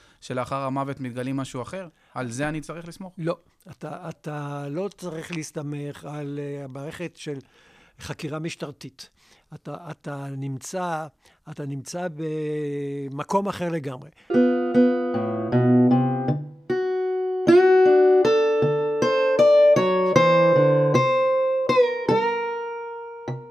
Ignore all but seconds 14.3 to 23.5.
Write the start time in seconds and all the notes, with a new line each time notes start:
Already playing: G2 F4
14.34 B3
14.74 B3
15.14 A2
15.52 B2
15.91 C3
16.28 D3
16.70 F#4
17.47 D4 F#4
17.85 D4
18.25 A4
18.62 D3
19.02 C5
19.39 D5
19.76 F#3 C#5
20.16 E3 C5
20.56 D3
20.94 C3 C5
21.69 A#4
22.09 G3 A#4
23.28 C3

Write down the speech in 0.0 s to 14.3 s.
שלאחר המוות מתגלים משהו אחר? על זה אני צריך לסמוך? לא. אתה, אתה לא צריך להסתמך על uh, המערכת של חקירה משטרתית. אתה, אתה, נמצא, אתה נמצא במקום אחר לגמרי.